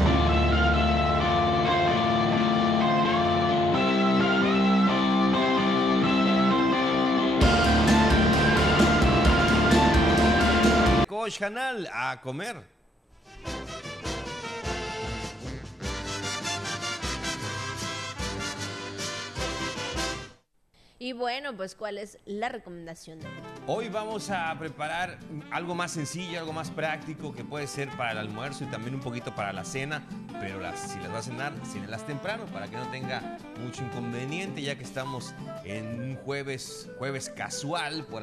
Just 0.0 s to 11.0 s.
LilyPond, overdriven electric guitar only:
\new Staff \with { instrumentName = "Overdriven electric guitar" } { \time 4/4 \key d \minor \tempo 4 = 130 <d, a, d a f'>4 <d, a, d a f'>8 <d a f'>4 <d a f'>4 <d a f'>8 | <d, a, d a f'>4 <d, a, d a f'>8 <d a f'>4 <d a f'>4 <d a f'>8 | <c g c' e' g' c''>4 <c g c' e' g' c''>8 <c' e' g' c''>4 <c' e' g' c''>4 <c' e' g' c''>8 | <c g c' e' g' c''>4 <c g c' e' g' c''>8 <c' e' g' c''>4 <c' e' g' c''>4 <c' e' g' c''>8 |
<d, a, d a f'>4 <d, a, d a f'>8 <d a f'>4 <d a f'>4 <d a f'>8 | <d, a, d a f'>4 <d, a, d a f'>8 <d a f'>4 <d a f'>4 <d a f'>8 | }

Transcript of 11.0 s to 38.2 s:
Coach Canal, a comer. Y bueno, pues ¿cuál es la recomendación hoy? Vamos a preparar algo más sencillo, algo más práctico que puede ser para el almuerzo y también un poquito para la cena, pero las, si las va a cenar, cenelas temprano para que no tenga mucho inconveniente ya que estamos en un jueves, jueves casual, por